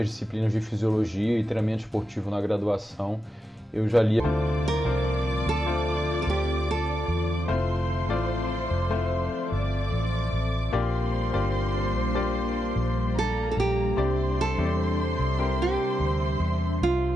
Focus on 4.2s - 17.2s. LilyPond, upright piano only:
<<
  \new Staff \with { instrumentName = "Upright piano" } { \time 4/4 \key f \major \tempo 4 = 74 <a c' d' f' c''>8. <f c' d' f' c''>4 <a c' d' f' c''>2 r16 | <a c' e' f' c''>8. <a c' e' f' d''>4 <a c' e' f' c''>2 r16 | <bes d' f' g' d''>8. <bes d' f' g' d''>4 <bes d' f' g' d''>2 r16 | <c' d' e' g' d''>8. <c' d' e' g' des'' d''>4 <c' d' e' g' bes'>2 r16 | }
  \new Staff \with { instrumentName = "Upright piano" } { \clef bass \time 4/4 \key f \major d4. r2 r8 | r1 | bes,4. r2 r8 | c4. r2 r8 | }
>>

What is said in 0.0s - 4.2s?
as disciplinas de fisiologia e treinamento esportivo na graduação, eu já li